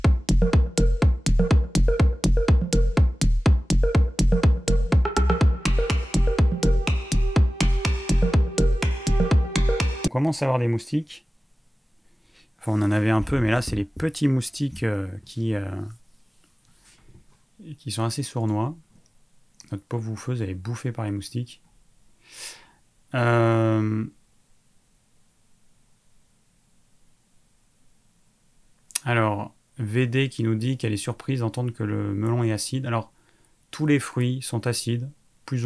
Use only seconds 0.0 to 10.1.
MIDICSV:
0, 0, Header, 1, 4, 480
1, 0, Start_track
1, 0, Tempo, 487805
1, 1484, Time_signature, 4, 2, 24, 8
1, 9916, End_track
2, 0, Start_track
2, 0, Title_t, "Synth texture"
2, 0, Program_c, 0, 99
2, 5324, Note_on_c, 0, 67, 80
2, 9916, Note_off_c, 0, 67, 0
2, 9916, End_track
3, 0, Start_track
3, 0, Title_t, "FM bass"
3, 0, Program_c, 1, 39
3, 283, Note_on_c, 1, 29, 99
3, 440, Note_off_c, 1, 29, 0
3, 765, Note_on_c, 1, 29, 94
3, 921, Note_off_c, 1, 29, 0
3, 1243, Note_on_c, 1, 27, 81
3, 1400, Note_off_c, 1, 27, 0
3, 1723, Note_on_c, 1, 29, 97
3, 1880, Note_off_c, 1, 29, 0
3, 2203, Note_on_c, 1, 29, 107
3, 2360, Note_off_c, 1, 29, 0
3, 2683, Note_on_c, 1, 29, 90
3, 2841, Note_off_c, 1, 29, 0
3, 3163, Note_on_c, 1, 27, 86
3, 3320, Note_off_c, 1, 27, 0
3, 3642, Note_on_c, 1, 29, 97
3, 3800, Note_off_c, 1, 29, 0
3, 4121, Note_on_c, 1, 29, 99
3, 4279, Note_off_c, 1, 29, 0
3, 4602, Note_on_c, 1, 29, 76
3, 4760, Note_off_c, 1, 29, 0
3, 5082, Note_on_c, 1, 36, 77
3, 5240, Note_off_c, 1, 36, 0
3, 5562, Note_on_c, 1, 29, 93
3, 5720, Note_off_c, 1, 29, 0
3, 6044, Note_on_c, 1, 29, 101
3, 6200, Note_off_c, 1, 29, 0
3, 6525, Note_on_c, 1, 29, 99
3, 6681, Note_off_c, 1, 29, 0
3, 7004, Note_on_c, 1, 27, 79
3, 7161, Note_off_c, 1, 27, 0
3, 7484, Note_on_c, 1, 29, 94
3, 7641, Note_off_c, 1, 29, 0
3, 7963, Note_on_c, 1, 29, 102
3, 8120, Note_off_c, 1, 29, 0
3, 8443, Note_on_c, 1, 29, 99
3, 8600, Note_off_c, 1, 29, 0
3, 8923, Note_on_c, 1, 27, 83
3, 9080, Note_off_c, 1, 27, 0
3, 9403, Note_on_c, 1, 29, 96
3, 9560, Note_off_c, 1, 29, 0
3, 9883, Note_on_c, 1, 29, 105
3, 9916, Note_off_c, 1, 29, 0
3, 9916, End_track
4, 0, Start_track
4, 0, Title_t, "Drums"
4, 43, Note_on_c, 9, 36, 96
4, 142, Note_off_c, 9, 36, 0
4, 283, Note_on_c, 9, 42, 86
4, 382, Note_off_c, 9, 42, 0
4, 411, Note_on_c, 9, 61, 53
4, 411, Note_on_c, 9, 64, 85
4, 510, Note_off_c, 9, 61, 0
4, 510, Note_off_c, 9, 64, 0
4, 523, Note_on_c, 9, 36, 100
4, 622, Note_off_c, 9, 36, 0
4, 763, Note_on_c, 9, 42, 86
4, 763, Note_on_c, 9, 61, 52
4, 862, Note_off_c, 9, 42, 0
4, 862, Note_off_c, 9, 61, 0
4, 1004, Note_on_c, 9, 36, 94
4, 1102, Note_off_c, 9, 36, 0
4, 1243, Note_on_c, 9, 42, 84
4, 1342, Note_off_c, 9, 42, 0
4, 1371, Note_on_c, 9, 61, 52
4, 1371, Note_on_c, 9, 64, 88
4, 1470, Note_off_c, 9, 61, 0
4, 1470, Note_off_c, 9, 64, 0
4, 1483, Note_on_c, 9, 36, 113
4, 1582, Note_off_c, 9, 36, 0
4, 1723, Note_on_c, 9, 42, 78
4, 1822, Note_off_c, 9, 42, 0
4, 1852, Note_on_c, 9, 61, 64
4, 1950, Note_off_c, 9, 61, 0
4, 1963, Note_on_c, 9, 36, 93
4, 2062, Note_off_c, 9, 36, 0
4, 2203, Note_on_c, 9, 42, 85
4, 2302, Note_off_c, 9, 42, 0
4, 2331, Note_on_c, 9, 61, 52
4, 2430, Note_off_c, 9, 61, 0
4, 2443, Note_on_c, 9, 36, 106
4, 2542, Note_off_c, 9, 36, 0
4, 2573, Note_on_c, 9, 64, 75
4, 2671, Note_off_c, 9, 64, 0
4, 2683, Note_on_c, 9, 42, 82
4, 2685, Note_on_c, 9, 61, 49
4, 2782, Note_off_c, 9, 42, 0
4, 2784, Note_off_c, 9, 61, 0
4, 2923, Note_on_c, 9, 36, 97
4, 3022, Note_off_c, 9, 36, 0
4, 3163, Note_on_c, 9, 42, 84
4, 3261, Note_off_c, 9, 42, 0
4, 3403, Note_on_c, 9, 36, 116
4, 3501, Note_off_c, 9, 36, 0
4, 3643, Note_on_c, 9, 42, 83
4, 3741, Note_off_c, 9, 42, 0
4, 3772, Note_on_c, 9, 61, 62
4, 3871, Note_off_c, 9, 61, 0
4, 3883, Note_on_c, 9, 36, 92
4, 3982, Note_off_c, 9, 36, 0
4, 4124, Note_on_c, 9, 42, 86
4, 4222, Note_off_c, 9, 42, 0
4, 4252, Note_on_c, 9, 61, 53
4, 4252, Note_on_c, 9, 64, 88
4, 4350, Note_off_c, 9, 61, 0
4, 4350, Note_off_c, 9, 64, 0
4, 4363, Note_on_c, 9, 36, 109
4, 4462, Note_off_c, 9, 36, 0
4, 4603, Note_on_c, 9, 61, 53
4, 4603, Note_on_c, 9, 64, 85
4, 4604, Note_on_c, 9, 42, 88
4, 4701, Note_off_c, 9, 61, 0
4, 4701, Note_off_c, 9, 64, 0
4, 4702, Note_off_c, 9, 42, 0
4, 4843, Note_on_c, 9, 36, 93
4, 4941, Note_off_c, 9, 36, 0
4, 4972, Note_on_c, 9, 37, 51
4, 5070, Note_off_c, 9, 37, 0
4, 5083, Note_on_c, 9, 37, 76
4, 5083, Note_on_c, 9, 42, 88
4, 5181, Note_off_c, 9, 37, 0
4, 5181, Note_off_c, 9, 42, 0
4, 5211, Note_on_c, 9, 37, 66
4, 5212, Note_on_c, 9, 61, 51
4, 5212, Note_on_c, 9, 64, 88
4, 5310, Note_off_c, 9, 37, 0
4, 5310, Note_off_c, 9, 61, 0
4, 5310, Note_off_c, 9, 64, 0
4, 5323, Note_on_c, 9, 36, 124
4, 5422, Note_off_c, 9, 36, 0
4, 5564, Note_on_c, 9, 26, 62
4, 5564, Note_on_c, 9, 42, 91
4, 5662, Note_off_c, 9, 26, 0
4, 5662, Note_off_c, 9, 42, 0
4, 5692, Note_on_c, 9, 61, 70
4, 5790, Note_off_c, 9, 61, 0
4, 5803, Note_on_c, 9, 26, 94
4, 5803, Note_on_c, 9, 36, 100
4, 5901, Note_off_c, 9, 36, 0
4, 5902, Note_off_c, 9, 26, 0
4, 6043, Note_on_c, 9, 42, 91
4, 6141, Note_off_c, 9, 42, 0
4, 6172, Note_on_c, 9, 61, 56
4, 6271, Note_off_c, 9, 61, 0
4, 6283, Note_on_c, 9, 36, 111
4, 6382, Note_off_c, 9, 36, 0
4, 6413, Note_on_c, 9, 64, 82
4, 6511, Note_off_c, 9, 64, 0
4, 6523, Note_on_c, 9, 42, 92
4, 6524, Note_on_c, 9, 61, 56
4, 6622, Note_off_c, 9, 42, 0
4, 6622, Note_off_c, 9, 61, 0
4, 6763, Note_on_c, 9, 26, 93
4, 6763, Note_on_c, 9, 36, 102
4, 6861, Note_off_c, 9, 36, 0
4, 6862, Note_off_c, 9, 26, 0
4, 7004, Note_on_c, 9, 42, 87
4, 7102, Note_off_c, 9, 42, 0
4, 7243, Note_on_c, 9, 36, 120
4, 7342, Note_off_c, 9, 36, 0
4, 7484, Note_on_c, 9, 26, 59
4, 7484, Note_on_c, 9, 42, 91
4, 7582, Note_off_c, 9, 26, 0
4, 7582, Note_off_c, 9, 42, 0
4, 7723, Note_on_c, 9, 26, 98
4, 7723, Note_on_c, 9, 36, 105
4, 7821, Note_off_c, 9, 36, 0
4, 7822, Note_off_c, 9, 26, 0
4, 7963, Note_on_c, 9, 42, 89
4, 8062, Note_off_c, 9, 42, 0
4, 8092, Note_on_c, 9, 61, 56
4, 8092, Note_on_c, 9, 64, 92
4, 8190, Note_off_c, 9, 61, 0
4, 8190, Note_off_c, 9, 64, 0
4, 8203, Note_on_c, 9, 36, 109
4, 8301, Note_off_c, 9, 36, 0
4, 8444, Note_on_c, 9, 42, 96
4, 8444, Note_on_c, 9, 61, 59
4, 8542, Note_off_c, 9, 42, 0
4, 8543, Note_off_c, 9, 61, 0
4, 8683, Note_on_c, 9, 26, 94
4, 8683, Note_on_c, 9, 36, 104
4, 8781, Note_off_c, 9, 36, 0
4, 8782, Note_off_c, 9, 26, 0
4, 8924, Note_on_c, 9, 42, 93
4, 9022, Note_off_c, 9, 42, 0
4, 9052, Note_on_c, 9, 61, 57
4, 9052, Note_on_c, 9, 64, 96
4, 9150, Note_off_c, 9, 61, 0
4, 9150, Note_off_c, 9, 64, 0
4, 9163, Note_on_c, 9, 36, 127
4, 9261, Note_off_c, 9, 36, 0
4, 9403, Note_on_c, 9, 26, 56
4, 9403, Note_on_c, 9, 42, 89
4, 9502, Note_off_c, 9, 26, 0
4, 9502, Note_off_c, 9, 42, 0
4, 9532, Note_on_c, 9, 61, 70
4, 9631, Note_off_c, 9, 61, 0
4, 9643, Note_on_c, 9, 26, 96
4, 9643, Note_on_c, 9, 36, 101
4, 9741, Note_off_c, 9, 36, 0
4, 9742, Note_off_c, 9, 26, 0
4, 9883, Note_on_c, 9, 42, 99
4, 9916, Note_off_c, 9, 42, 0
4, 9916, End_track
0, 0, End_of_file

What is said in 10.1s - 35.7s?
commence à avoir des moustiques on en avait un peu, mais là, c'est les petits moustiques euh, qui, euh, qui sont assez sournois. Notre pauvre bouffeuse, elle est bouffée par les moustiques. Euh, alors, VD qui nous dit qu'elle est surprise d'entendre que le melon est acide. Alors, tous les fruits sont acides, plus